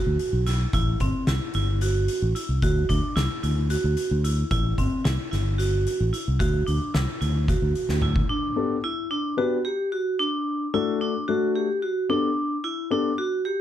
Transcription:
Already playing: F#4
0.07 D2
0.19 closed hi-hat
0.33 B1
0.46 E4, snare, closed hi-hat
0.73 A1 E4, kick, closed hi-hat
1.00 G1 C4, kick, closed hi-hat
1.27 C2 E4, snare, closed hi-hat
1.54 G1 E4, closed hi-hat
1.81 F#4, closed hi-hat
2.08 closed hi-hat
2.22 A1
2.35 E4, closed hi-hat
2.49 C2
2.62 D2 F#4, kick, closed hi-hat
2.89 D2 D4, kick, closed hi-hat
3.16 C2 E4, snare, closed hi-hat
3.43 D2 E4, closed hi-hat
3.70 F#4, closed hi-hat
3.84 D2
3.97 closed hi-hat
4.11 D2
4.24 E4, closed hi-hat
4.51 A1 E4, kick, closed hi-hat
4.78 G1 C4, kick, closed hi-hat
5.04 C2 E4, snare, closed hi-hat
5.31 G1 E4, snare, closed hi-hat
5.58 F#4, closed hi-hat
5.87 closed hi-hat
6.00 A1
6.13 E4, closed hi-hat
6.28 C2
6.40 D2 F#4, kick, closed hi-hat
6.67 D2 D4, closed hi-hat
6.94 C2 E4, snare, closed hi-hat
7.21 D2 E4, closed hi-hat
7.48 F#4, kick, closed hi-hat
7.62 D2
7.75 closed hi-hat
7.89 D2, snare
8.02 E4, mid tom
8.16 kick
8.30 D4
8.56 B3 D4 G4 A4
8.84 E4
9.11 D4
9.37 B3 D4 F#4 G4 B4
9.65 G4
9.92 F#4
10.19 D4
10.74 A3 D4 E4 F#4 A4
11.01 D4
11.28 A3 D4 F#4 A4
11.55 G4
11.82 F#4
12.09 B3 D4 G4 A4
12.64 E4
12.91 B3 D4 G4 A4
13.18 F#4
13.45 G4

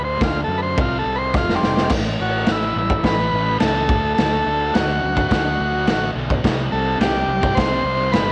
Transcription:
Already playing: D2 D3 A3
0.04 C5
0.21 D2 D3 A3 F4, kick, snare, crash
0.44 F#2 A4
0.49 D3 A3
0.58 B4
0.62 C5
0.77 C2 C3 G3 C4, kick, crash
0.81 F4
0.99 A4
1.05 C2 C3 G3
1.15 B4 C5
1.34 F1 F2 C3 F3 F4, kick, snare
1.49 snare
1.55 G3 C4
1.62 F1 F2 C3, snare
1.77 snare
1.89 A1 A2 E3, kick, snare, crash
1.94 A3
2.19 A1 A2 E3 F#4
2.24 A3
2.46 A1 A2 E3, snare, crash
2.51 A3 E4
2.62 A3
2.66 E3
2.76 A1 E4, muted distorted electric guitar stroke
2.89 A3, kick
2.94 E3
3.04 A1 B4, kick, snare, crash
3.18 A3
3.22 E3
3.31 A1 A2 E3
3.36 A3
3.46 E3 A3
3.60 C#2 A2 E3 A4, snare, crash
3.64 A3
3.75 A3
3.79 E3
3.88 D2 D3 A3 D4, kick
4.14 D3 A4, crash
4.18 D2 A3 D4, snare
4.45 D2 D3 A3
4.49 D4
4.72 D2 D3 A3 D4 F#4, snare, crash
4.87 D4
4.91 A3
5.02 D2, muted distorted electric guitar stroke
5.15 D4, kick
5.19 A3
5.28 D2 F#4, kick, snare, crash
5.44 D4
5.48 A3
5.58 D2 D3 A3 D4
5.73 D4
5.77 A3
5.87 A1 D3 A3, snare, crash
5.91 D4
6.00 D4
6.05 A3
6.14 B1 D3 A3 D4
6.30 kick
6.43 C2 C3 G3, kick, snare, crash
6.47 C4
6.69 C2 C3 G3 A4
6.74 C4
6.98 C2 C3 G3 G4, snare, crash
7.03 C4
7.12 C4
7.17 G3
7.28 C2, muted distorted electric guitar stroke
7.41 C4, kick
7.45 G3
7.55 C2 C5, kick, snare, crash
7.70 C4
7.75 G3
7.83 C2 C3 G3
7.87 C4
7.96 C4
8.01 G3
8.12 G1 C3 G3 B4, snare, crash
8.16 C4
8.25 C4

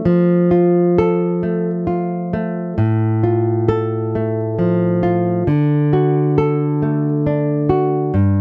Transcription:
0.05 F3
0.51 F4
0.98 A4
1.43 A3
1.87 F4
2.33 A3
2.78 A2
3.23 F4
3.68 A4
4.15 A3
4.59 F3
5.03 F4
5.47 D3
5.93 F#4
6.38 A4
6.82 A3
7.26 D4
7.69 F#4
8.14 G2

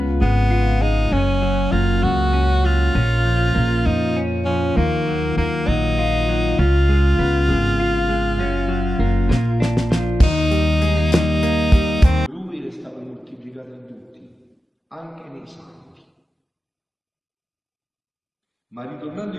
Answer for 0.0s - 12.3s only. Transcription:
Already playing: C#2 C#3 G#3 B3 F4
0.21 G#1 G#3 B3
0.51 F4
0.81 G#3 D#4
1.11 F#1 F#2 C#4
1.42 F#3
1.72 F#1 A#3 F4
2.03 C#2 F#3 F#4
2.33 C#4
2.64 F#3 F4
2.94 A#1 A#2 C#4
3.25 F3
3.54 A#1 A#3
3.86 F2 F3 D#4
4.17 C#4
4.45 F3 C#4
4.77 D#2 D#3 A#3 F4
5.08 F#3
5.37 D#2 A#3
5.67 A#1 F#3 D#4
5.99 F4
6.29 F#3
6.58 C#2 C#3 F4
6.89 G#3
7.19 C#2 B3
7.49 G#1 G#3
7.80 F4
8.09 G#3
8.39 F#1 F#2 C#4
8.69 F#3
8.99 F#1 A#3
9.29 A#1 A#2, snare
9.60 D4, snare
9.77 snare
9.91 F3, snare
10.20 D#2 D#3 D#4, kick, crash
10.51 G3, closed hi-hat
10.82 G#3, closed hi-hat
10.97 A#3
11.12 G3 D#4, snare, closed hi-hat
11.43 A#3, closed hi-hat
11.72 G3, kick, closed hi-hat
12.02 D#2 D#3 C4, kick, closed hi-hat

